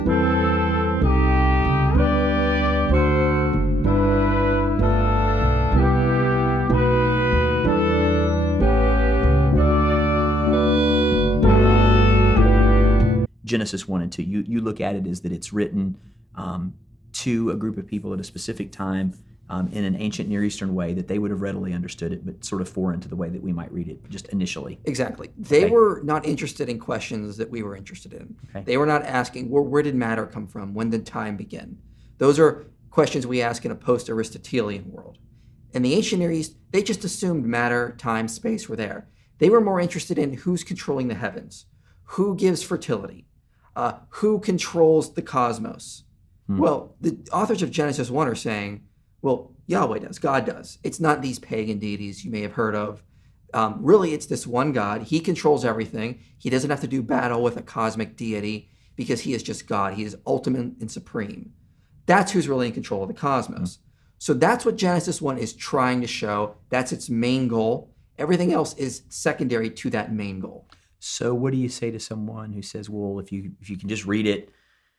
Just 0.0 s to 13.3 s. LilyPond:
<<
  \new Staff \with { instrumentName = "Horn section" } { \time 6/8 \key g \major \tempo 4. = 63 << { a'4. g'4. | d''4. c''4 r8 | b'4. a'4. | g'4. b'4. |
a'4 r8 g'4. | d''4. b'4. | a'4. g'4 r8 | } \\ { c'4. ees'4. | <g' b'>4. <fis' a'>4. | <d' e'>4. <d' f'>4. | <b e'>4. <dis' fis'>4. |
d'4. <b cis'>4. | <fis' a'>4. <d' fis'>4. | <d' fis'>4. <b d'>4. | } >> }
  \new Staff \with { instrumentName = "Tine electric piano" } { \time 6/8 \key g \major <g c' e' b'>4 r8 <g c' ees' a'>4 r8 | <g b d' b'>4 r8 <a d' fis' c''>4 r8 | <g d' e' b'>4 r8 <a f' b' e''>4 r8 | <g b e' bes' b'>4 r8 <a dis' fis' b'>4 r8 |
<g d' e' b'>4 r8 <a cis' g' a' b'>4 r8 | <a d' fis' c'' d''>4 r8 <a d' fis' d''>4 r8 | <g a fis' b'>4 r8 <a e' f' a' b'>4 r8 | }
  \new Staff \with { instrumentName = "Tine electric piano" } { \clef bass \time 6/8 \key g \major e4. c4. | d4. d4. | g,4. g,4. | c4. b,4. |
e4. a,4. | d4. r4. | g,4. g,4. | }
  \new Staff \with { instrumentName = "Upright bass" } { \clef bass \time 6/8 \key g \major e,4. c,4 cis,8 | d,4. d,4 fis,,8 | g,,4. g,,4 b,,8 | c,4. b,,4 dis,8 |
e,4. a,,4 cis,8 | d,2~ d,8 fis,,8 | g,,4. g,,4 b,,8 | }
>>